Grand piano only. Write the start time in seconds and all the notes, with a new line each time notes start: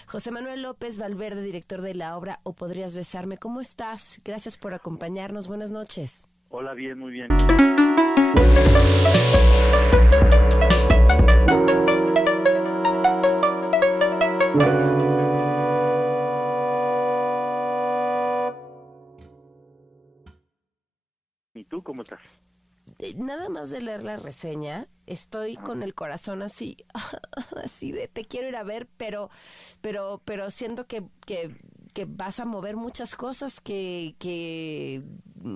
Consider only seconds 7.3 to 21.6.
Already playing: E3 C#4 F#4 A#4
8.34 D3 C#4
8.38 F#4 B4
11.46 E3 C#4 F#4
11.52 A#4
14.54 C#3 D3
14.62 F#4 B4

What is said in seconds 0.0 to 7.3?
José Manuel López Valverde, director de la obra O Podrías Besarme, ¿cómo estás? Gracias por acompañarnos, buenas noches. Hola, bien, muy bien.